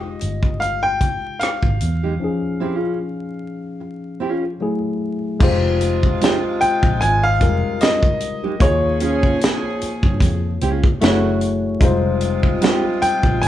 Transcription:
Already playing: F1 G#3 D#4 F4 G4 D#5
0.21 G1, closed hi-hat
0.43 kick
0.60 F5, closed hi-hat
0.83 G5
1.01 kick, closed hi-hat
1.40 F5, cross-stick, closed hi-hat
1.63 G#1, kick
1.81 E2, closed hi-hat
2.03 G#3 D#4 G4
2.20 F3 C#4 D#4
2.24 G#4
2.60 C4 E4 G4
2.75 C#4 F4 G#4
3.80 muted nylon-string guitar stroke
4.20 C#4 F4 G#4
4.61 F#3 A3 E4 G#4
5.40 F1 C3 G#3 D#4 F4 G4, kick, crash
5.44 C5
5.81 closed hi-hat
6.03 kick
6.21 G#3 D#4 G4, snare, closed hi-hat
6.61 G5, muted fingered electric bass stroke, closed hi-hat
6.83 A#1, kick
7.01 G#1 G#5, closed hi-hat
7.23 F5
7.40 F1 G3 D#4 F4 G4 A#4, kick, closed hi-hat
7.47 G#3
7.81 D#5, snare, closed hi-hat
8.03 kick
8.20 closed hi-hat
8.43 G#3 D#4 G4
8.60 D#2 F3 A#3 C#4 D#4 F4 G#4 C#5, kick, closed hi-hat
8.64 C#5
9.00 C#4 F4 G#4, closed hi-hat
9.23 kick
9.41 snare, closed hi-hat
9.81 muted fingered electric bass stroke, closed hi-hat
10.03 G2, kick
10.20 F2, muted nylon-string guitar stroke, kick, closed hi-hat
10.61 C#2 C#4 F4 G#4, closed hi-hat
10.84 kick
11.00 F#1 C#3 A3 E4 F#4 G#4 C#5, snare, closed hi-hat
11.41 closed hi-hat
11.80 F1 C3 G3 G#3 D#4 F4, kick, closed hi-hat
11.85 C5
12.21 closed hi-hat
12.43 kick
12.61 G#3 D#4 G4, snare, closed hi-hat
13.02 G5, muted fingered electric bass stroke, closed hi-hat
13.23 A#1, kick
13.41 G#1 G#5, closed hi-hat

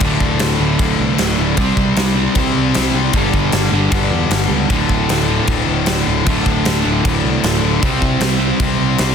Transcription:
0.00 D1 D2, kick, crash
0.04 A2 D3
0.20 D1, kick
0.39 D1, snare, crash
0.58 D1 D2 A2 D3
0.79 D1 D2 A2 D3, kick, crash
1.00 C2
1.18 D1, snare, crash
1.37 D1 D2 A2 D3
1.57 C2 C3 G3, kick, crash
1.61 C4
1.77 C2, kick
1.96 C2, snare, crash
2.16 C3 G3 C4
2.35 C2 C3 G3, kick, crash
2.39 C4
2.57 C2
2.74 C2, snare, crash
2.92 C2 C3 G3 C4
3.13 G1 G2 D3 G3, kick, crash
3.33 G1, kick
3.52 G1, snare, crash
3.72 G1 D3 G3
3.76 G2
3.92 G1 G2 D3 G3, kick, crash
4.10 E2
4.31 G1, snare, crash
4.48 C#2 G2 D3 G3
4.68 D1 D2 A2 D3, kick, crash
4.89 D1, kick
5.09 D1, snare, crash
5.28 D2 A2 D3
5.46 D1 D2 A2, kick, crash
5.50 D3
5.68 D1
5.86 D1, snare, crash
6.05 D1 A2 D3
6.09 D2
6.26 D1 D2 A2 D3, kick, crash
6.46 D1, kick
6.65 D1, snare, crash
6.84 D1 D2 A2 D3
7.05 D1 D2 A2, kick, crash
7.09 D3
7.24 C2
7.43 D1, snare, crash
7.60 D1 D2 A2 D3
7.82 C2 C3 G3 C4, kick, crash
8.02 C2, kick
8.21 C2, snare, crash
8.39 C3 G3 C4
8.60 C2 C3 G3, kick, crash
8.64 C4
8.79 C2
8.98 C2, snare, crash

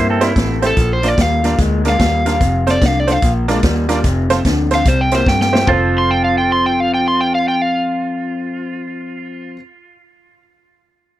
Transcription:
Already playing: G2 C3 A#3 E4
0.10 C4 A4
0.21 C3 A#3 C4 E4 G4 C5, snare, closed hi-hat
0.35 A1 C3 A3, kick, snare, closed hi-hat
0.62 C3 A3 C4 E4 G4 C5, snare, closed hi-hat
0.66 A4
0.77 A#1 A#2 F3, kick, snare, closed hi-hat
0.93 C5
1.02 A#2 F3 D4 F4 A#4 D5, snare, closed hi-hat
1.08 D5
1.17 D#2 A#2 G3, kick, snare, closed hi-hat
1.21 F5
1.43 A#2 G3 D4 F4 A#4 D5, snare, closed hi-hat
1.58 D2 A#2 G#3, kick, snare, closed hi-hat
1.84 A#2 G#3 D4 F4 A#4 D5, snare, closed hi-hat
1.89 F5
1.99 D#2 A#2 G3, kick, snare, closed hi-hat
2.25 A#2 G3 D4 F4 A#4 F5, snare, closed hi-hat
2.40 F1 F2 C3, kick, snare, closed hi-hat
2.66 F2 C3 C4 F4 A4 C5, snare, closed hi-hat
2.71 D5
2.81 C2 F2 D3, kick, snare, closed hi-hat
2.86 F5
3.00 D5
3.07 F2 D3 C4 F4 A4 C5, snare, closed hi-hat
3.12 F5
3.22 A#1 A#2 F3, kick, snare, closed hi-hat
3.48 A#2 G#3 D4 F4 A#4 D5, snare, closed hi-hat
3.63 D#2 A#2 G3, kick, snare, closed hi-hat
3.89 A#2 G3 D4 F4 A#4 D5, snare, closed hi-hat
4.04 F1 F2 C3, kick, snare, closed hi-hat
4.30 F2 C3 C4 F4 A4 C5, snare, closed hi-hat
4.45 D2 F2 D3, kick, snare, closed hi-hat
4.71 F2 D3 C4 F4 A4 C5, snare, closed hi-hat
4.75 F5
4.85 C2 C3 G3 C5, kick, snare, closed hi-hat
5.01 G5
5.11 C3 A#3 C4 E4 G4 C5, snare, closed hi-hat
5.26 G2 C3 A3 G5, kick, snare
5.41 G5, snare
5.53 C3 A3 C4 E4 G4 C5, snare
5.66 F1 F3 C4 F4 A4, kick, floor tom
5.70 A4 C5
5.98 C6
6.11 G5
6.24 F5
6.38 G5
6.52 C6
6.66 G5
6.80 F5
6.94 G5
7.08 C6
7.21 G5
7.35 F5
7.48 G5
7.62 F5

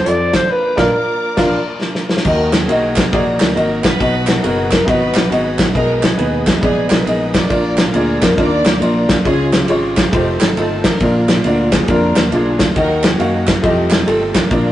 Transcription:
Already playing: F3 C4 D#4 A4 D#5 F5 A5 C6
0.05 F2 C4 F4 A4 D5, closed hi-hat
0.33 A1 C5, kick, snare, clap, closed hi-hat
0.49 F3 A#3 D4 A#4 B4 D5 A#5 D6
0.76 A#1 A#2 D4 F4 A#4 D5 F5, kick, snare, crash
1.37 A#1 D4 F4 A#4 D5 F5, kick, snare, crash
1.81 snare
1.95 snare
2.10 snare
2.17 snare
2.24 D#2 D#3 F#3 A#3 D#4 F#4 A#4 D#5, kick, crash
2.52 D#4 G#4, snare, clap, ride
2.68 B1 A#3 D#4 F#4 D#5, ride
2.96 kick, snare, clap, ride
3.11 A#1 A#3 D#4 F#4 G#4 D5, kick, ride
3.39 D2 A#4, snare, clap, ride
3.54 G#1 A#3 D#4 F#4 A#4 D#5, ride
3.83 A#1 D#4 F#4 B4, kick, snare, clap, ride
3.99 B1 B2 F#3 B3 D#4 F#4 B4 D#5, kick, ride
4.27 A#4, snare, clap, ride
4.42 F#1 B3 D#4 F#4 G#4 A#4, ride
4.70 A#4, kick, snare, clap, ride
4.85 G#1 B3 D#4 F#4 B4 D#5, kick, ride
5.14 A#1, snare, clap, ride
5.30 G#1 B3 D#4 F#4 G#4 D#5, ride
5.59 A#1, kick, snare, clap, ride
5.73 B1 B2 G#3 B3 D#4 G#4 A#4 B4 D#5, kick, ride
6.02 B3 D#4 G#4, snare, clap, ride
6.18 D#2 B3 D#4 G#4 B4, ride
6.47 kick, snare, clap, ride
6.61 A#1 B3 D#4 G#4 D5, kick, ride
6.89 B1 A#4, snare, clap, ride
7.05 A#1 B3 D#4 G#4 A#4 D#5, ride
7.34 F4 A#4 D5, kick, snare, clap, ride
7.49 A#1 A#2 F3 A#3 C#4 D4 F4 A#4 D5, kick, ride
7.55 D4
7.77 A#4, snare, clap, ride
7.93 D2 A#3 D4 F4 G#4 D5, ride
8.20 F2 A#4, kick, snare, clap, ride
8.35 D#2 A#3 D4 F4 A#4 D5, kick, ride
8.65 D2, snare, clap, ride
8.80 A#1 A#3 D4 F4 A#4 D5, ride
9.09 B1, kick, snare, clap, ride
9.23 C#2 C#3 F3 G#3 C#4 F4 G#4 C#5, kick, ride
9.52 C#4 G4, snare, clap, ride
9.68 G#1 G#3 C#4 F4 C#5, ride
9.97 kick, snare, clap, ride
10.12 F1 D#3 A3 C4 D#4 F4 G4 C5, kick, ride
10.40 G1 A4, snare, clap, ride
10.56 G1 A3 D#4 F4 A4, ride
10.83 A1 D4 F4 A#4, kick, snare, clap, ride
11.00 A#1 A#2 D3 F3 A#3 D4 F4 D5, kick, ride
11.27 G#4, snare, clap, ride
11.44 D2 A#3 D4 F4 F#4 D5, ride
11.72 G#4, kick, snare, clap, ride
11.88 F2 A#3 D4 F4 A#4, kick, ride
12.16 D#2, snare, clap, ride
12.31 B1 A#3 D4 F4 G#4 D5, ride
12.59 D2, kick, snare, clap, ride
12.75 D#2 D#3 F#3 A#3 D#4 F#4 A#4 D#5, kick, ride
13.04 D#4 G#4, snare, clap, ride
13.18 F#2 A#3 D#4 F#4 F5, ride
13.47 kick, snare, clap, ride
13.62 F2 D#3 G3 A3 C4 D#4 F4 G4 D#5, kick, ride
13.90 A4, snare, clap, ride
14.06 G1 A3 F4 G4 A4, ride
14.35 A1 D4 F4 A#4, kick, snare, clap, ride
14.50 A#1 A#2 C#3 F3 A#3 D4 F4 D5, kick, ride
14.57 D3

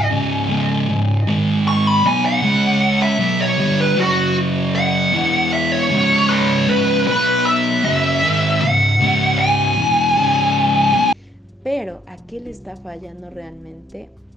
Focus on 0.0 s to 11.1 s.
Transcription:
0.10 C#2 G#2 C#3
0.49 C#2 G#2 C#3
0.89 C#2 G#2
1.27 G#2 D#3 G#3
1.68 C#6
1.87 B5
2.04 B2 F#3 B3 G#5
2.25 F#5
2.42 C#3 G#3 C#4
3.02 E5
3.19 B2 F#3 B3
3.41 C#5
3.58 G2 D3 G3
3.81 B4
3.96 F#2 C#3 F#3 F#4
4.75 F#5
5.13 E2 B2 E3
5.53 E5
5.72 C#5
5.91 C#2 G#2 C#3
6.29 B4 C#5
6.68 C#2 G#2 C#3
7.07 B2 F#3 B3 B4
7.45 E5
7.84 F#2 C#3 F#3 E5
8.23 G#2 D#3 G#3
8.61 C#2 G#2 F#5
9.00 C#2 G#2 C#3
9.39 G#5
9.78 E2 B2 E3
10.16 C#2 G#2 C#3
10.94 B2 F#3 B3

